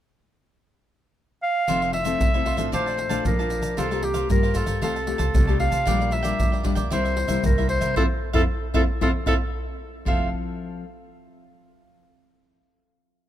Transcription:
1.43 F5
1.68 F1 F3 A3 C4 E4 F4 A4 C5 E5, pandeiro, shaker, surdo
1.82 A4 C5 E5, pandeiro, shaker
1.93 E5, muted cavaquinho stroke, pandeiro
2.05 A3 C4 E4 A4 C5 E5, pandeiro, shaker
2.20 C2 C3, pandeiro, shaker, surdo
2.34 A3 C4 E4 A4 C5 E5, pandeiro, shaker
2.45 F4 A4 C5 E5, pandeiro
2.57 A1 A3 D4 F4 A4 C5 E5, pandeiro, shaker
2.72 A#1 A#2 A#4 C5 D5 F5 A5, pandeiro, shaker, surdo
2.86 D5 F5 A5, pandeiro, shaker
2.97 muted cavaquinho stroke, pandeiro
3.09 A#1 A3 D4 F4 D5 F5 A5, pandeiro, shaker
3.25 A#1 F3 A#4, pandeiro, shaker, surdo
3.39 D4 F4 D5 F5 A5, pandeiro, shaker
3.50 pandeiro, shaker
3.62 B1 D5 F5 A5, pandeiro, shaker
3.77 C2 C3 A#3 F4 G4 A4 A#4 C5 F5, pandeiro, shaker, surdo
3.91 A#3 F4 G4 A#4 C5 F5, pandeiro, shaker
4.02 G4, muted cavaquinho stroke, pandeiro
4.14 A#4 C5 F5, pandeiro, shaker
4.29 G2 G3 A#3 F4 G4 A#4, pandeiro, shaker, surdo
4.43 A#4 C5 F5, pandeiro, shaker
4.54 F4 A4 A#4 C5 F5, pandeiro, shaker, surdo
4.66 G2 A#4 C5 F5, pandeiro, shaker
4.82 C2 C3 A3 F4 G4 A4 C5 F5 A5, pandeiro, shaker, surdo
4.95 C5 F5 A5, pandeiro, shaker
5.07 A3 F4 G4, muted cavaquinho stroke, pandeiro
5.18 C2 C5 F5 A5, pandeiro, shaker
5.34 C2 C3 A3 F4 G4, pandeiro, shaker, surdo
5.47 A3 F4 G4 C5 F5 A5, pandeiro, shaker
5.59 A3 F4 G4 F5, pandeiro
5.71 C3 C5 F5 A5, pandeiro, shaker
5.86 A#1 A#2 G3 D4 F4 A#4 D5 G5, pandeiro, shaker, surdo
6.00 A#4 D5 G5, pandeiro, shaker
6.11 E5, muted cavaquinho stroke, pandeiro
6.23 G3 D4 F4 A#4 D5 G5, pandeiro, shaker
6.39 F2 F3, pandeiro, shaker, surdo
6.52 A#4 D5 G5, pandeiro, shaker
6.63 G3 D4 F4 A#4 D5 G5, pandeiro, surdo
6.75 A#1 A#4 D5 G5, pandeiro, shaker
6.90 C2 C3 G3 A#3 E4 A#4 C5 E5, pandeiro, shaker, surdo
7.05 A#4 C5 E5, pandeiro, shaker
7.16 muted cavaquinho stroke, pandeiro
7.28 C2 G3 A#3 E4 A#4 C5 E5, pandeiro, shaker
7.44 C2 G2 A#4, pandeiro, shaker, surdo
7.58 G3 A#3 E4 A#4 C5 E5, pandeiro, shaker
7.69 C5, pandeiro
7.81 C3 A#4 C5 E5, pandeiro, shaker
7.96 F2 C4 E4 F4 A4 C5 E5 F5, surdo
8.33 F2 C4 E4 F4 A4 C5 E5 F5, surdo
8.74 F2 C4 E4 F4 A4 C5 E5 F5, surdo
9.01 F2 C4 E4 F4 A4 C5 E5 F5, surdo
9.26 F2 C4 E4 F4 A4 C5 E5 F5, surdo
10.05 F1 F3 C4 E4 F4 A4 C5 E5 F5, surdo

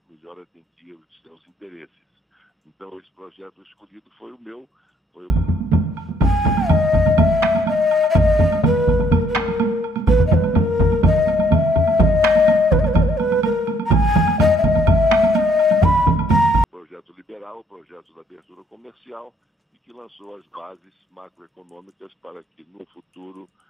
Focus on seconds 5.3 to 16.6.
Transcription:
5.36 taiko low-mid, taiko mid
5.48 taiko low-mid, taiko mid, taiko high
5.60 taiko high
5.72 taiko low-mid, taiko mid, taiko high, high woodblock
5.97 high woodblock
6.09 taiko high
6.21 G#5, taiko, taiko low-mid, taiko mid, taiko high, high woodblock
6.45 taiko low-mid, taiko mid, taiko high, high woodblock
6.57 taiko high, high woodblock
6.69 D#5, taiko low-mid, taiko mid, taiko high, high woodblock
6.93 taiko, taiko low-mid, taiko mid, taiko high, high woodblock
7.06 taiko low-mid, taiko mid, taiko high, high woodblock
7.18 E5, taiko, taiko low-mid, taiko mid, taiko high, high woodblock
7.42 taiko rim, taiko high, high woodblock
7.55 taiko high, high woodblock
7.66 D#5, taiko high, high woodblock
7.91 high woodblock
8.03 high woodblock
8.10 E5
8.15 D#5, taiko, taiko low-mid, taiko mid, taiko high, high woodblock
8.39 taiko low-mid, taiko mid, taiko high, high woodblock
8.52 taiko high, high woodblock
8.64 B4, taiko low-mid, taiko mid, taiko high, high woodblock
8.87 taiko, taiko low-mid, taiko mid, taiko high, high woodblock
9.00 taiko low-mid, taiko mid, taiko high, high woodblock
9.11 A#4, taiko, taiko low-mid, taiko mid, taiko high, high woodblock
9.28 B4
9.35 A#4, taiko rim, taiko high, high woodblock
9.48 taiko high, high woodblock
9.60 taiko high, high woodblock
9.84 high woodblock
9.96 taiko high, high woodblock
10.07 B4, taiko, taiko low-mid, taiko mid, taiko high, high woodblock
10.19 taiko low-mid, taiko mid
10.27 D#5
10.31 B4, taiko low-mid, taiko mid, taiko high, high woodblock
10.43 taiko high, high woodblock
10.55 A#4, taiko low-mid, taiko mid, taiko high, high woodblock
10.79 taiko, taiko low-mid, taiko mid, taiko high, high woodblock
10.91 taiko high, high woodblock
11.03 D#5, taiko, taiko low-mid, taiko mid, taiko high, high woodblock
11.27 taiko high, high woodblock
11.39 taiko high, high woodblock
11.51 E5, taiko low-mid, taiko mid, taiko high, high woodblock
11.76 taiko low-mid, taiko mid, high woodblock
11.87 taiko high, high woodblock
11.99 D#5, taiko, taiko low-mid, taiko mid, taiko high, high woodblock
12.23 taiko rim, taiko high, high woodblock
12.35 taiko high, high woodblock
12.48 taiko high, high woodblock
12.71 B4, taiko, taiko low-mid, taiko mid, high woodblock
12.79 D#5
12.84 B4, taiko high, high woodblock
12.94 D#5, taiko, taiko low-mid, taiko mid, taiko high, high woodblock
13.02 B4
13.08 D#5
13.17 B4, taiko high, high woodblock
13.32 taiko high, high woodblock
13.43 A#4, taiko high, high woodblock
13.67 taiko high, high woodblock
13.79 taiko high, high woodblock
13.85 A#5
13.91 G#5, taiko, taiko low-mid, taiko mid, taiko high, high woodblock
14.15 taiko low-mid, taiko mid, taiko high, high woodblock
14.28 taiko high, high woodblock
14.39 D#5, taiko low-mid, taiko mid, taiko high, high woodblock
14.57 E5
14.64 D#5, taiko, taiko low-mid, taiko mid, taiko high, high woodblock
14.75 taiko low-mid, taiko mid, taiko high, high woodblock
14.87 E5, taiko, taiko low-mid, taiko mid, taiko high, high woodblock
15.11 taiko rim, taiko high, high woodblock
15.23 taiko high, high woodblock
15.35 D#5, taiko high, high woodblock
15.59 high woodblock
15.71 taiko high, high woodblock
15.82 B5, taiko, taiko low-mid, taiko mid, taiko high, high woodblock
16.06 taiko low-mid, taiko mid, taiko high, high woodblock
16.18 taiko high, high woodblock
16.30 A#5, taiko low-mid, taiko mid, taiko high, high woodblock
16.54 taiko, taiko low-mid, taiko mid, taiko high, high woodblock

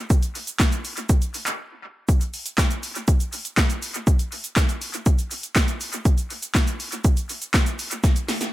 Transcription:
0.10 kick, closed hi-hat, shaker
0.23 closed hi-hat, shaker
0.35 open hi-hat, shaker
0.47 closed hi-hat, shaker
0.60 kick, snare, clap, closed hi-hat, shaker
0.72 closed hi-hat, shaker
0.85 open hi-hat, shaker
0.97 closed hi-hat, shaker
1.09 kick, closed hi-hat, shaker
1.22 closed hi-hat, shaker
1.34 open hi-hat, shaker
1.46 clap, closed hi-hat, shaker
2.09 kick, closed hi-hat, shaker
2.21 closed hi-hat, shaker
2.34 open hi-hat, shaker
2.46 closed hi-hat, shaker
2.58 kick, snare, clap, closed hi-hat, shaker
2.71 closed hi-hat, shaker
2.83 open hi-hat, shaker
2.95 closed hi-hat, shaker
3.08 kick, closed hi-hat, shaker
3.20 closed hi-hat, shaker
3.33 open hi-hat, shaker
3.45 closed hi-hat, shaker
3.57 kick, snare, clap, closed hi-hat, shaker
3.70 closed hi-hat, shaker
3.82 open hi-hat, shaker
3.94 closed hi-hat, shaker
4.07 kick, closed hi-hat, shaker
4.19 closed hi-hat, shaker
4.32 open hi-hat, shaker
4.44 closed hi-hat, shaker
4.56 kick, snare, clap, closed hi-hat, shaker
4.69 closed hi-hat, shaker
4.82 open hi-hat, shaker
4.94 closed hi-hat, shaker
5.06 kick, closed hi-hat, shaker
5.18 closed hi-hat, shaker
5.31 open hi-hat, shaker
5.43 closed hi-hat, shaker
5.56 kick, snare, clap, closed hi-hat, shaker
5.68 closed hi-hat, shaker
5.80 open hi-hat, shaker
5.93 closed hi-hat, shaker
6.05 kick, closed hi-hat, shaker
6.18 closed hi-hat, shaker
6.30 open hi-hat, shaker
6.42 closed hi-hat, shaker
6.55 kick, snare, clap, closed hi-hat, shaker
6.67 closed hi-hat, shaker
6.80 open hi-hat, shaker
6.92 closed hi-hat, shaker
7.04 kick, closed hi-hat, shaker
7.17 closed hi-hat, shaker
7.29 open hi-hat, shaker
7.42 closed hi-hat, shaker
7.54 kick, snare, clap, closed hi-hat, shaker
7.66 closed hi-hat, shaker
7.79 open hi-hat, shaker
7.91 closed hi-hat, shaker
8.04 kick, snare, closed hi-hat, shaker
8.16 closed hi-hat, shaker
8.28 snare, open hi-hat, shaker
8.41 snare, closed hi-hat, shaker

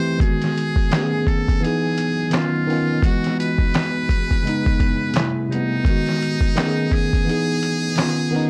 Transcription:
Already playing: E3 A3 C4 G4 C5
0.18 D#3 G#3 B3 G#5, kick, closed hi-hat
0.22 F#4 G#4
0.42 snare, closed hi-hat
0.58 closed hi-hat
0.76 kick
0.90 D#3 A3 B3 D#4, snare, clap, closed hi-hat
0.95 C#4 G4
1.03 G#4
1.27 A4, kick, closed hi-hat
1.48 kick, closed hi-hat
1.61 E3 B3 D#4 G#4, closed hi-hat
1.66 G#4
1.98 closed hi-hat
2.30 D#3 B3 C#4, snare, clap, closed hi-hat
2.34 F4
2.67 D#3 B3 C#4, open hi-hat
2.72 F4
3.01 E3 G#3 B3 F#4, kick, closed hi-hat
3.07 F#4
3.24 snare, closed hi-hat
3.40 B4, closed hi-hat
3.58 kick
3.74 snare, clap, closed hi-hat
4.09 kick, closed hi-hat
4.31 kick, closed hi-hat
4.43 C#3 G#3 B3, closed hi-hat
4.49 D#4
4.66 kick
4.80 kick, closed hi-hat
5.14 C3 G3 A3, snare, clap, closed hi-hat
5.19 E4
5.49 C3 G3 A3 D#4, closed hi-hat
5.54 B3
5.85 D#3 G#3 B3, kick, closed hi-hat
5.90 F#4
6.06 snare, closed hi-hat
6.22 closed hi-hat
6.41 kick
6.55 D#3 A3 B3, snare, clap, closed hi-hat
6.60 C#4 G4
6.68 G#4
6.91 G#4, kick, closed hi-hat
7.13 kick, closed hi-hat
7.25 E3 B3 D#4
7.29 G#4, closed hi-hat
7.63 closed hi-hat
7.96 D#3 B3 C#4, snare, clap, closed hi-hat
8.01 F4
8.30 D#3 B3 C#4
8.35 D#4, open hi-hat

